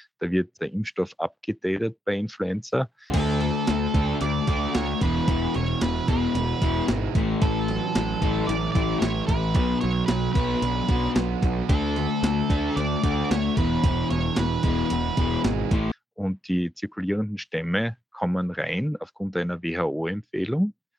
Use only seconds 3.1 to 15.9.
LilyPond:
<<
  \new Staff \with { instrumentName = "Lead electric guitar" } { \time 4/4 \key d \lydian \tempo 4 = 112 a'2 d''8 d''8 cis''8 b'8~ | b'8 cis''8 b'8 b'4. r4 | a'2 d''8 d''8 cis''8 b'8~ | b'8 cis''8 b'8 b'4. r4 |
a'2 d''8 d''8 cis''8 b'8~ | b'8 cis''8 b'8 b'4. r4 | }
  \new Staff \with { instrumentName = "Overdriven electric guitar" } { \clef bass \time 4/4 \key d \lydian d8 a8 d8 a8 d'8 fis'8 a8 e,8 | e,8 b,8 e8 gis8 b8 e'8 gis8 a,8 | a,8 fis8 fis8 a8 cis'8 e'8 a8 e'8 | b,8 fis8 fis8 b8 d'8 fis'8 b8 fis'8 |
d8 a8 d8 a8 d'8 fis'8 a8 e,8 | e,8 b,8 e8 gis8 b8 gis'8 gis8 a,8 | }
  \new Staff \with { instrumentName = "Overdriven electric guitar" } { \clef bass \time 4/4 \key d \lydian <d a d'>8 <d a>8 <d a>8 <d a d'>8 <d a>8 <d a d'>8 <d a>8 <e, b, e>8 | <e, b, e>8 <e, b,>8 <e, b,>8 <e, b, e>8 <e, b,>8 <e, b, e>8 <e, b,>8 <a, e a>8 | <a, e a>8 <a, e>8 <a, e>8 <a, e a>8 <a, e>8 <a, e a>8 <a, e>8 <a, e>8 | <b, fis b>8 <b, fis>8 <b, fis>8 <b, fis b>8 <b, fis>8 <b, fis b>8 <b, fis>8 <b, fis>8 |
<d a d'>8 <d a>8 <d a>8 <d a d'>8 <d a>8 <d a d'>8 <d a>8 <e, b, e>8 | <e, b, e>8 <e, b,>8 <e, b,>8 <e, b, e>8 <e, b,>8 <e, b, e>8 <e, b,>8 <a, e a>8 | }
  \new Staff \with { instrumentName = "Picked electric bass" } { \clef bass \time 4/4 \key d \lydian d,4 d,8 d,8 d,8 d,8 d,8 e,,8 | e,,8 e,,8 e,,8 e,,8 e,,8 e,,8 gis,,8 a,,8 | a,,4 a,,8 a,,8 a,,8 a,,8 a,,8 a,,8 | b,,8 b,,8 b,,8 b,,8 b,,8 b,,8 b,,8 b,,8 |
d,4 d,8 d,8 d,8 d,8 d,8 e,,8 | e,,8 e,,8 e,,8 e,,8 e,,8 e,,8 gis,,8 a,,8 | }
  \new DrumStaff \with { instrumentName = "Drums" } \drummode { \time 4/4 <cymc hh bd>8 hh8 <hh sn>8 <hh bd>8 hh8 <hh bd>8 <hh sn>8 <hh bd>8 | <hh bd>8 hh8 <hh sn>8 <hh bd>8 hh8 <hh bd>8 <hh sn>8 <hh bd>8 | <hh bd>8 hh8 <hh sn>8 <hh bd>8 hh8 <hh bd>8 <hh sn>8 <hh bd>8 | <hh bd>8 hh8 <hh sn>8 <hh bd>8 hh8 <hh bd>8 <hh sn>8 <hh bd>8 |
<hh bd>8 hh8 <hh sn>8 <hh bd>8 hh8 <hh bd>8 <hh sn>8 <hh bd>8 | <hh bd>8 hh8 <hh sn>8 <hh bd>8 hh8 <hh bd>8 <hh sn>8 <hh bd>8 | }
>>